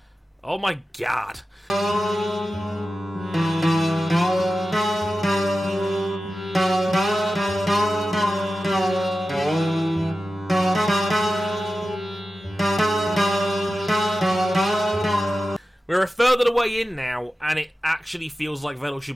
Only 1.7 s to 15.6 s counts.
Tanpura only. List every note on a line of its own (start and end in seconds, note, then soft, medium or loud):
1.70 2.52 G2 soft
1.70 3.14 F#3 medium
1.70 1.90 G3 soft
1.90 3.76 G3 soft
2.52 5.00 G2 soft
3.14 5.61 F#3 medium
3.76 4.38 G3 soft
4.38 6.25 G3 soft
5.01 7.47 G2 medium
5.62 8.10 F#3 medium
6.25 6.88 G3 medium
6.88 8.71 G3 medium
7.47 9.95 G2 medium
8.10 10.58 F#3 medium
8.71 9.34 G3 medium
9.34 11.21 G3 medium
9.95 12.43 G2 medium
10.58 13.06 F#3 medium
11.21 11.82 G3 medium
11.82 13.68 G3 medium
12.44 14.92 G2 medium
13.06 15.54 F#3 medium
13.68 14.30 G3 medium
14.30 15.56 G3 medium
14.92 15.56 G2 medium